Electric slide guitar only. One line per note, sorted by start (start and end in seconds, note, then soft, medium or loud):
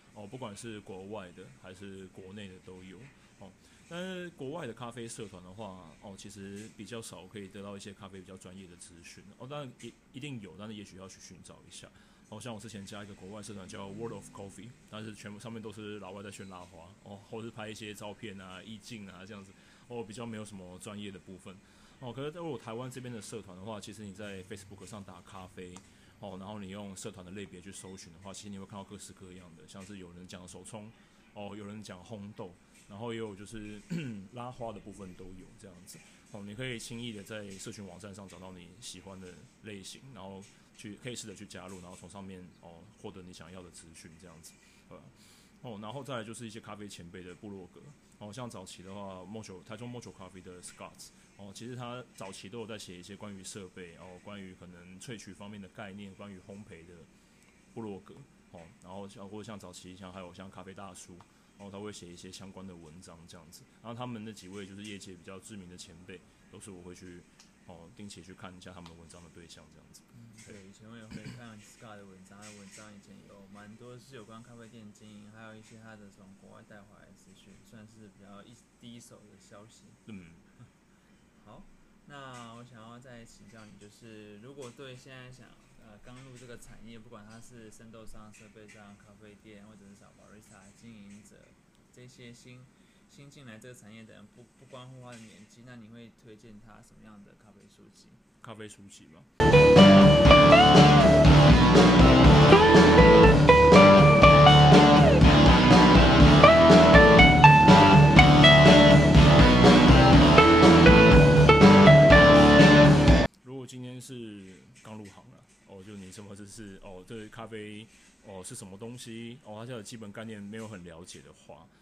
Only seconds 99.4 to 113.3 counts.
99.40 99.50 A4 medium
99.53 99.78 B4 medium
99.78 100.28 D5 medium
100.31 100.54 D5 loud
100.52 101.03 F#5 loud
101.03 101.22 E5 loud
102.52 103.02 A4 medium
102.98 103.24 B4 medium
103.24 103.30 A4 medium
103.49 103.74 B4 medium
103.76 104.20 D5 medium
104.23 104.48 D5 loud
104.46 105.17 F#5 loud
106.44 106.95 E5 medium
106.95 107.17 D5 medium
107.19 107.44 F#5 medium
107.44 108.19 A5 loud
108.19 108.40 F#5 loud
108.44 109.86 E5 medium
110.38 110.86 A4 medium
110.86 111.44 B4 loud
111.49 111.86 A4 loud
111.87 112.11 E5 medium
112.12 113.26 D5 loud